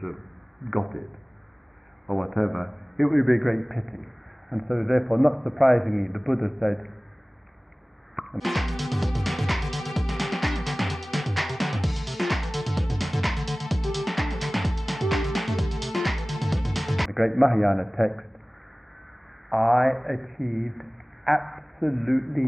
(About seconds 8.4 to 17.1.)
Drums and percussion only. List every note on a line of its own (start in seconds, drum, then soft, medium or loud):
8.45 snare medium
8.45 closed hi-hat soft
8.56 kick loud
8.56 clap loud
8.56 closed hi-hat medium
8.68 closed hi-hat soft
8.79 open hi-hat loud
8.92 closed hi-hat medium
8.92 mid tom medium
9.02 kick loud
9.02 closed hi-hat medium
9.15 closed hi-hat soft
9.15 mid tom loud
9.26 snare medium
9.26 open hi-hat loud
9.39 closed hi-hat soft
9.39 mid tom loud
9.49 kick loud
9.49 clap loud
9.49 closed hi-hat medium
9.62 closed hi-hat soft
9.73 open hi-hat loud
9.85 closed hi-hat soft
9.96 kick loud
9.96 closed hi-hat medium
10.09 snare soft
10.09 closed hi-hat medium
10.20 snare medium
10.20 open hi-hat loud
10.32 snare medium
10.32 closed hi-hat soft
10.43 kick loud
10.43 clap loud
10.43 closed hi-hat medium
10.56 closed hi-hat soft
10.67 clap soft
10.67 open hi-hat loud
10.79 snare medium
10.79 closed hi-hat medium
10.79 mid tom medium
10.90 closed hi-hat medium
11.03 closed hi-hat soft
11.13 snare medium
11.13 open hi-hat loud
11.26 closed hi-hat soft
11.26 mid tom loud
11.37 clap loud
11.37 closed hi-hat medium
11.49 closed hi-hat soft
11.60 snare medium
11.60 open hi-hat loud
11.73 closed hi-hat soft
11.73 mid tom medium
11.84 kick loud
11.84 closed hi-hat medium
11.84 crash medium
11.96 closed hi-hat medium
12.07 open hi-hat loud
12.20 snare medium
12.20 closed hi-hat soft
12.30 kick loud
12.30 clap loud
12.30 closed hi-hat medium
12.43 closed hi-hat soft
12.54 open hi-hat loud
12.66 closed hi-hat medium
12.66 mid tom medium
12.77 kick loud
12.77 closed hi-hat medium
12.90 closed hi-hat soft
12.90 mid tom loud
13.01 snare medium
13.01 open hi-hat loud
13.13 closed hi-hat soft
13.13 mid tom medium
13.24 kick loud
13.24 clap loud
13.24 closed hi-hat medium
13.37 closed hi-hat soft
13.48 open hi-hat loud
13.60 closed hi-hat soft
13.71 kick loud
13.71 closed hi-hat medium
13.84 closed hi-hat medium
13.94 open hi-hat loud
14.07 snare medium
14.07 closed hi-hat soft
14.18 kick loud
14.18 clap loud
14.18 closed hi-hat medium
14.31 closed hi-hat soft
14.41 clap soft
14.41 open hi-hat loud
14.54 snare medium
14.54 closed hi-hat medium
14.54 mid tom medium
14.65 kick loud
14.65 closed hi-hat medium
14.78 closed hi-hat soft
14.88 snare medium
14.88 open hi-hat loud
15.01 closed hi-hat soft
15.01 mid tom medium
15.12 kick loud
15.12 clap loud
15.12 closed hi-hat medium
15.24 closed hi-hat soft
15.35 snare medium
15.35 open hi-hat loud
15.48 closed hi-hat soft
15.48 mid tom medium
15.59 kick loud
15.59 closed hi-hat medium
15.71 closed hi-hat soft
15.82 open hi-hat loud
15.95 snare medium
15.95 closed hi-hat soft
16.05 kick loud
16.05 clap loud
16.05 closed hi-hat medium
16.18 closed hi-hat soft
16.29 open hi-hat loud
16.42 closed hi-hat medium
16.42 mid tom medium
16.52 kick loud
16.52 closed hi-hat medium
16.65 closed hi-hat soft
16.65 mid tom medium
16.76 snare medium
16.76 open hi-hat loud
16.88 closed hi-hat soft
16.88 mid tom loud
16.99 kick loud
16.99 clap loud
16.99 closed hi-hat medium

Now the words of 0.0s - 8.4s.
to have got it, or whatever, it would be a great pity. And so therefore, not surprisingly, the Buddha said in